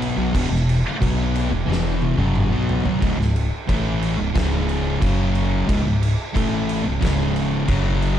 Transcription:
0.00 0.15 B1 loud
0.00 0.16 B2 loud
0.00 0.16 F#3 loud
0.00 0.17 B3 loud
0.00 crash medium
0.16 0.32 B1 medium
0.16 0.33 B2 loud
0.16 0.33 F#3 loud
0.34 0.50 E1 medium
0.34 0.49 E2 medium
0.34 0.49 B2 loud
0.34 kick loud
0.34 crash medium
0.50 0.82 E1 medium
0.50 0.77 E2 medium
0.50 0.77 B2 medium
0.55 snare soft
0.69 crash medium
1.01 1.48 B1 loud
1.01 1.50 B2 medium
1.01 1.50 F#3 medium
1.01 1.50 B3 loud
1.01 kick medium
1.01 crash medium
1.35 crash medium
1.50 1.66 E1 medium
1.50 1.67 E2 medium
1.50 1.67 B2 medium
1.67 2.14 E1 medium
1.67 2.17 E2 loud
1.67 2.17 B2 loud
1.67 2.17 E3 loud
1.72 snare medium
2.02 high tom medium
2.17 2.48 F#1 loud
2.17 2.50 F#2 medium
2.17 2.50 C#3 medium
2.17 2.50 F#3 loud
2.17 high tom medium
2.35 mid tom medium
2.51 2.82 B1 loud
2.51 2.83 B2 medium
2.51 2.83 F#3 loud
2.51 2.84 B3 loud
2.69 floor tom loud
2.85 3.00 B1 loud
2.85 3.00 B2 medium
2.85 3.00 F#3 loud
2.85 floor tom loud
3.01 3.16 C#1 medium
3.01 3.16 C#2 loud
3.01 3.17 G#2 loud
3.01 kick loud
3.01 crash medium
3.17 3.48 C#1 medium
3.17 3.45 C#2 medium
3.17 3.44 G#2 medium
3.21 snare soft
3.36 crash medium
3.68 4.15 A1 loud
3.68 4.17 A2 loud
3.68 4.17 E3 loud
3.68 4.17 A3 loud
3.68 kick loud
3.68 crash medium
4.03 crash medium
4.18 4.33 C#1 medium
4.18 4.33 C#2 medium
4.18 4.34 G#2 medium
4.34 4.97 C#1 medium
4.34 5.00 C#2 medium
4.34 5.00 G#2 loud
4.34 5.00 C#3 loud
4.34 kick loud
4.34 snare loud
4.34 crash medium
4.69 crash medium
5.01 5.64 F#1 loud
5.01 5.66 F#2 medium
5.01 5.66 C#3 loud
5.01 5.66 F#3 loud
5.01 kick loud
5.01 crash medium
5.35 crash medium
5.67 5.84 C#1 medium
5.67 5.82 C#2 loud
5.67 5.82 G#2 loud
5.67 kick loud
5.67 crash medium
5.83 6.15 C#1 medium
5.83 6.10 C#2 medium
5.83 6.10 G#2 medium
6.03 crash medium
6.34 6.81 A1 medium
6.34 6.83 A2 loud
6.34 6.83 E3 loud
6.34 6.83 A3 loud
6.34 kick loud
6.34 crash medium
6.69 crash medium
6.84 7.00 C#1 medium
6.84 6.99 C#2 medium
6.84 7.00 G#2 medium
7.00 7.64 C#1 medium
7.00 7.67 C#2 loud
7.00 7.68 G#2 loud
7.00 7.68 C#3 loud
7.00 kick loud
7.00 crash medium
7.05 snare loud
7.36 crash medium
7.67 8.19 F#1 loud
7.67 8.19 F#2 loud
7.67 8.19 C#3 loud
7.67 8.19 F#3 loud
7.67 kick loud
7.67 crash medium
8.02 crash medium

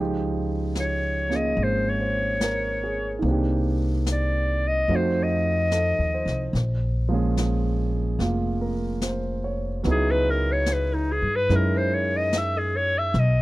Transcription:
0.00 1.54 C#2 medium
0.00 3.22 F3 soft
0.00 3.23 G#3 soft
0.00 3.24 D#4 soft
0.00 3.25 G4 medium
0.75 snare soft
0.75 hi-hat pedal soft
0.80 1.37 C#5 medium
1.29 3.21 A#3 soft
1.29 3.23 C#4 soft
1.29 3.24 F4 soft
1.29 2.82 G#4 soft
1.29 snare soft
1.36 1.65 D#5 medium
1.57 3.19 G#1 medium
1.57 brush sweep soft
1.63 1.91 C5 medium
1.89 3.16 C#5 medium
2.01 2.58 C5 soft
2.41 3.07 A#4 soft
2.41 snare soft
2.41 hi-hat pedal medium
2.84 3.41 G#4 soft
3.19 4.84 C2 medium
3.19 4.86 D#3 soft
3.19 4.88 A#3 soft
3.23 4.89 C4 soft
3.23 4.91 D4 soft
3.23 brush sweep soft
3.31 4.92 G4 soft
4.06 snare soft
4.06 hi-hat pedal medium
4.12 4.69 D5 medium
4.68 4.97 D#5 medium
4.88 5.95 F2 medium
4.88 6.54 F3 soft
4.88 6.54 A3 soft
4.88 6.55 C4 soft
4.88 6.55 D#4 soft
4.88 6.55 F#4 medium
4.88 brush sweep soft
4.96 5.25 C5 medium
5.23 6.48 D#5 medium
5.71 6.37 A4 soft
5.71 snare soft
5.71 hi-hat pedal medium
5.99 6.24 D#2 medium
6.14 6.71 C5 soft
6.26 6.52 C2 medium
6.26 snare soft
6.53 8.15 A#1 medium
6.53 brush sweep soft
6.53 snare soft
7.09 9.84 F3 soft
7.09 9.85 G#3 soft
7.09 8.17 A#3 soft
7.13 9.86 C#4 soft
7.13 9.86 G#4 medium
7.37 snare soft
7.37 hi-hat pedal soft
8.19 9.80 F1 medium
8.19 9.84 A#3 soft
8.19 9.86 F4 soft
8.19 brush sweep soft
8.19 snare soft
8.61 9.19 A#4 soft
9.02 9.67 C5 soft
9.02 snare soft
9.02 hi-hat pedal medium
9.44 10.02 C#5 soft
9.83 11.19 C#2 medium
9.83 11.50 F#3 medium
9.83 11.50 B3 soft
9.83 11.49 D#4 soft
9.83 11.49 E4 soft
9.83 brush sweep soft
9.83 snare soft
9.88 11.52 G#4 medium
9.88 10.13 G#4 medium
10.11 10.32 B4 medium
10.30 10.54 A#4 medium
10.52 10.75 C#5 medium
10.66 snare soft
10.66 hi-hat pedal soft
10.73 10.96 B4 medium
10.94 11.14 D#4 medium
11.12 11.37 G#4 medium
11.22 11.48 G2 medium
11.36 11.57 B4 medium
11.49 13.12 F#2 medium
11.49 13.16 G#3 soft
11.49 13.16 C#4 soft
11.49 13.16 D#4 soft
11.49 13.16 E4 soft
11.49 13.16 A#4 medium
11.49 brush sweep soft
11.49 snare soft
11.55 11.79 A#4 medium
11.77 11.96 C5 medium
11.94 12.18 C#5 medium
12.17 12.39 D#5 medium
12.33 snare soft
12.33 hi-hat pedal medium
12.38 12.60 E5 medium
12.58 12.78 G#4 medium
12.77 13.00 C#5 medium
12.98 13.21 E5 medium
13.14 13.41 B1 medium
13.14 brush sweep soft
13.14 snare soft
13.19 13.41 D#5 medium

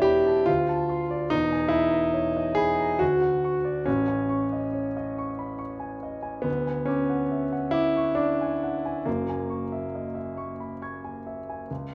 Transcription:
0.00 0.42 E1 medium
0.00 0.43 E2 medium
0.00 0.51 D4 loud
0.00 0.51 E4 loud
0.00 0.46 G4 loud
0.00 0.51 C#5 soft
0.00 0.51 D5 soft
0.00 0.51 E5 soft
0.00 0.04 B5 soft
0.04 0.39 B5 soft
0.27 0.48 A5 soft
0.46 1.29 D2 medium
0.46 1.31 F4 loud
0.69 1.03 A5 soft
0.89 1.23 C6 soft
1.10 1.32 D5 medium
1.30 2.97 E1 medium
1.30 2.97 E2 medium
1.30 1.73 D#4 loud
1.52 1.86 G#5 soft
1.68 2.56 E4 medium
1.68 2.06 B5 medium
1.92 2.27 D#5 soft
2.14 2.36 C#5 soft
2.37 2.71 D#5 soft
2.55 3.00 G#4 loud
2.55 2.92 B5 medium
2.80 3.01 A#5 soft
2.99 3.84 D2 medium
2.99 3.86 F#4 medium
3.21 3.56 F#5 soft
3.45 3.78 C#6 soft
3.65 3.86 D5 soft
3.86 6.43 A1 soft
3.86 6.44 A2 soft
3.86 5.61 C#4 medium
4.08 4.43 G#5 soft
4.29 4.65 C#6 soft
4.53 4.88 D#5 soft
4.74 4.96 C#5 soft
4.97 5.31 D#5 soft
5.18 5.53 C#6 soft
5.39 5.61 B5 soft
5.59 5.94 C#6 soft
5.80 6.16 G#5 soft
6.03 6.38 D#5 soft
6.23 6.46 G#5 soft
6.42 9.01 D2 soft
6.42 6.87 B3 medium
6.67 7.02 G#5 soft
6.85 7.73 C#4 medium
6.85 7.23 D6 soft
7.10 7.44 F#5 soft
7.31 7.53 E5 soft
7.52 7.88 F#5 soft
7.71 8.17 E4 loud
7.71 8.09 D6 soft
7.97 8.19 C#6 soft
8.15 9.04 D4 medium
8.15 8.53 D6 soft
8.41 8.76 G#5 soft
8.63 8.98 F#5 soft
8.86 9.07 G#5 soft
9.05 11.65 F#1 soft
9.05 11.66 F#2 soft
9.05 10.80 A#3 medium
9.30 9.63 G#5 soft
9.50 9.84 C#6 soft
9.72 10.07 E5 soft
9.95 10.16 D#5 soft
10.15 10.50 E5 soft
10.37 10.72 C#6 soft
10.60 10.82 B5 soft
10.82 11.17 C#6 soft
10.82 11.66 G#6 soft
11.04 11.40 G#5 soft
11.27 11.62 E5 soft
11.50 11.71 G#5 soft
11.71 11.94 C#2 soft

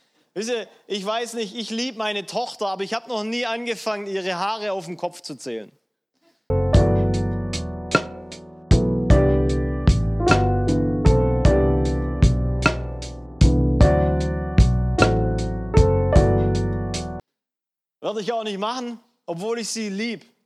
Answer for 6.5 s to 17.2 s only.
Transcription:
6.50 6.71 F#1 medium
6.50 6.71 E3 soft
6.50 6.71 F#3 soft
6.50 6.76 A3 soft
6.50 6.73 C4 medium
6.50 6.77 F4 soft
6.50 6.76 F#4 medium
6.50 6.75 A4 medium
6.73 7.54 G1 medium
6.73 7.27 E3 soft
6.73 7.27 F#3 soft
6.73 7.28 A3 soft
6.73 7.28 B3 medium
6.73 8.28 F#4 medium
6.73 8.27 D5 medium
6.73 kick medium
6.73 closed hi-hat medium
7.14 closed hi-hat soft
7.53 8.71 E1 medium
7.53 closed hi-hat medium
7.91 cross-stick medium
7.91 closed hi-hat medium
8.32 closed hi-hat soft
8.71 9.06 B1 medium
8.71 9.06 E3 soft
8.71 9.06 F#3 soft
8.71 9.06 A3 soft
8.71 9.07 B3 soft
8.71 kick medium
8.71 closed hi-hat medium
9.10 9.84 C2 medium
9.10 10.24 D3 soft
9.10 10.24 E3 soft
9.10 10.25 B3 medium
9.10 9.86 G4 medium
9.10 9.84 D5 medium
9.10 kick loud
9.10 closed hi-hat medium
9.49 closed hi-hat soft
9.87 10.23 A1 medium
9.87 kick medium
9.87 closed hi-hat medium
10.20 10.27 F4 medium
10.26 11.03 G1 medium
10.26 10.67 B3 soft
10.26 11.08 F#4 medium
10.26 closed hi-hat medium
10.31 cross-stick medium
10.67 11.02 D3 soft
10.67 11.02 E3 soft
10.67 11.03 B3 soft
10.67 closed hi-hat soft
11.05 11.42 B1 medium
11.05 11.43 C4 medium
11.05 11.46 A4 medium
11.05 kick medium
11.05 closed hi-hat medium
11.45 12.20 C2 medium
11.45 11.97 D3 soft
11.45 11.98 E3 soft
11.45 11.98 B3 medium
11.45 12.99 G4 medium
11.45 12.98 D5 medium
11.45 kick medium
11.45 closed hi-hat medium
11.85 closed hi-hat soft
12.22 13.37 B1 medium
12.22 kick medium
12.22 closed hi-hat medium
12.62 cross-stick medium
12.62 closed hi-hat medium
13.02 closed hi-hat soft
13.41 13.77 C2 medium
13.41 13.77 D3 soft
13.41 13.78 E3 soft
13.41 13.78 B3 soft
13.41 kick medium
13.41 closed hi-hat medium
13.81 14.55 D2 medium
13.81 14.95 E3 soft
13.81 14.95 F#3 soft
13.81 14.95 C4 medium
13.81 14.56 F#4 medium
13.81 14.55 D5 medium
13.81 kick loud
13.81 closed hi-hat medium
14.20 closed hi-hat soft
14.58 14.94 B1 medium
14.58 kick medium
14.58 closed hi-hat medium
14.98 15.79 A1 medium
14.98 15.34 E3 soft
14.98 15.34 F#3 soft
14.98 15.73 A3 medium
14.98 15.34 C4 soft
14.98 15.79 F#4 medium
14.98 cross-stick medium
14.98 closed hi-hat medium
15.38 closed hi-hat soft
15.74 16.12 F#1 medium
15.74 16.12 A4 medium
15.74 kick medium
15.74 closed hi-hat medium
15.78 16.14 C4 medium
16.13 16.95 G1 medium
16.13 16.68 E3 soft
16.13 16.68 F#3 soft
16.13 16.68 B3 medium
16.13 17.20 D5 medium
16.13 kick medium
16.13 closed hi-hat medium
16.17 16.68 A3 soft
16.17 17.20 F#4 medium
16.55 closed hi-hat soft
16.94 17.20 E1 medium
16.94 closed hi-hat medium

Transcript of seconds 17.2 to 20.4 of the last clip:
Würde ich auch nicht machen, obwohl ich sie lieb.